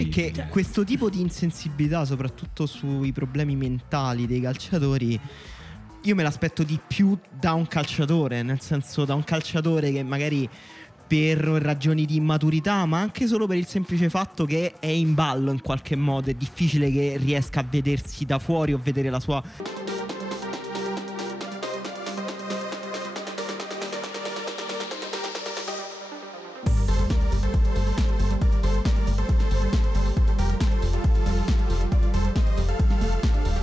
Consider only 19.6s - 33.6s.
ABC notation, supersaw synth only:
X:1
M:4/4
L:1/16
Q:1/4=137
K:Gm
V:1 name="Supersaw synth"
[Ac] z [GB] z [Ac]2 z [GB]8 z | [df] z [ce] z [df]2 z [ce]8 z | [Ge] z [Bd] z [Ge]2 z [Bd]8 z | [Ec] z [GB] z [Bd]2 z [Ge] z8 |
[Bd] z [Ac] z [Bd]2 z [Ac]8 z | [Bd] z [Ac] z [Bd]2 z [Ac]8 z | [Ac] z [GB] z [Ac]2 z [FA]8 z | [Fd] z [Ac] z [ce]2 z [Af]8 z |]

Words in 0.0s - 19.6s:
Sì, che questo tipo di insensibilità, soprattutto sui problemi mentali dei calciatori, io me l'aspetto di più da un calciatore, nel senso da un calciatore che magari per ragioni di immaturità, ma anche solo per il semplice fatto che è in ballo in qualche modo, è difficile che riesca a vedersi da fuori o vedere la sua